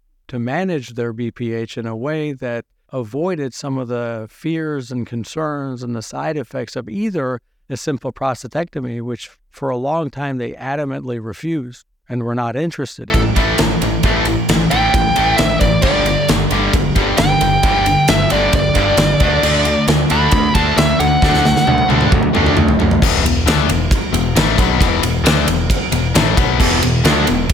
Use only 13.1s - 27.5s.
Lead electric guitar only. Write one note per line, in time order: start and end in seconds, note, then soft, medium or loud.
13.10 13.21 A4 loud
14.71 15.37 G5 loud
15.37 15.60 E5 medium
15.60 15.82 D5 medium
15.83 16.27 D5 loud
17.18 18.05 G5 loud
18.10 18.31 E5 loud
18.32 18.53 D5 medium
18.55 19.85 D5 loud
20.12 20.54 B5 loud
20.54 20.76 A5 medium
20.77 20.99 E5 loud
20.99 21.87 F#5 loud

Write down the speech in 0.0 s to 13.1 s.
to manage their BPH in a way that avoided some of the fears and concerns and the side effects of either a simple prostatectomy, which for a long time they adamantly refused and were not interested